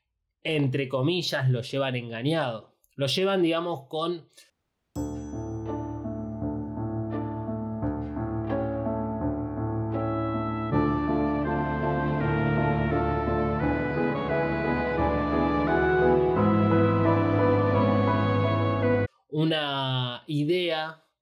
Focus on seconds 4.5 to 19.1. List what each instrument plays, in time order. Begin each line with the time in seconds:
4.96 grand piano D2, triangle
5.33 grand piano A2
5.68 viola section A3 F4, grand piano D4, violin section A4 D5
6.04 grand piano A3
6.41 grand piano D2
6.77 grand piano A2
7.12 viola section A3 F4, grand piano D4, violin section A4 D5
7.47 grand piano A3
7.82 grand piano D2
8.16 grand piano A2
8.49 viola section A3 E4, grand piano C#4, violin section G4 C#5
8.86 grand piano A3
9.21 grand piano D2
9.57 grand piano A2
9.93 viola section A3 E4, grand piano C#4, french horn section E4, violin section G4 C#5, oboe E5
10.34 grand piano A3
10.71 double bass section D2, grand piano D2, bassoon D3, timpani D3, cello section D3, viola section F3, violin section A3 D4, french horn section D4, clarinet F4, oboe D5, flute section A5
11.07 bassoon D3, grand piano A3 F4, clarinet F4, flute section A5
11.44 bassoon D3, french horn section C4, grand piano D4 F4, clarinet F4, oboe C5, flute section A5
11.82 bassoon D3, grand piano A3 F4, clarinet F4, flute section A5
12.19 grand piano A2, bassoon D3, french horn section A#3, clarinet F4, oboe A#4, flute section A5
12.55 bassoon D3, grand piano A3 F4, clarinet F4, flute section A5
12.91 bassoon D3, french horn section A3, grand piano D4 F4, clarinet F4, oboe A4, flute section A5
13.26 bassoon D3, grand piano A3 F4, clarinet F4, flute section A5
13.60 grand piano D2, viola section E3, bassoon E3, violin section G#3 E4, french horn section B3, clarinet E4, oboe B4, flute section G#5
13.96 bassoon E3, grand piano B3 G#4, clarinet E4, flute section G#5
14.13 french horn section C#4, oboe C#5
14.29 bassoon E3, french horn section B3, grand piano E4 G#4, clarinet E4, oboe B4, flute section G#5
14.63 bassoon E3, grand piano B3 G#4, clarinet E4, flute section G#5
14.98 grand piano D2, bassoon E3, french horn section D4, clarinet E4, oboe D5, flute section G#5
15.31 bassoon E3, grand piano B3 G#4, clarinet E4, flute section G#5
15.66 bassoon E3, clarinet E4, grand piano E4 G#4, french horn section F#4, oboe F#5, flute section G#5
16.01 bassoon E3, grand piano B3 G#4, clarinet E4, flute section G#5
16.36 double bass section G#1, grand piano G#2, cello section G#2, bassoon E3, violin section B3, clarinet E4, french horn section E4, oboe E5, flute section B5
16.70 bassoon E3, grand piano B3 B4, clarinet E4, flute section B5
17.04 bassoon E3, french horn section D4, clarinet E4, grand piano E4 B4, oboe D5, flute section B5
17.38 bassoon E3, grand piano B3 B4, clarinet E4, flute section B5
17.73 grand piano G#2, bassoon E3, french horn section C#4, clarinet E4, oboe C#5, flute section B5
18.07 bassoon E3, grand piano B3 B4, clarinet E4, flute section B5
18.44 bassoon E3, grand piano E4 B4, clarinet E4, flute section B5
18.82 bassoon E3, grand piano B3 B4, french horn section B3, clarinet E4, oboe B4, flute section B5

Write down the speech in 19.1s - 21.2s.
una idea,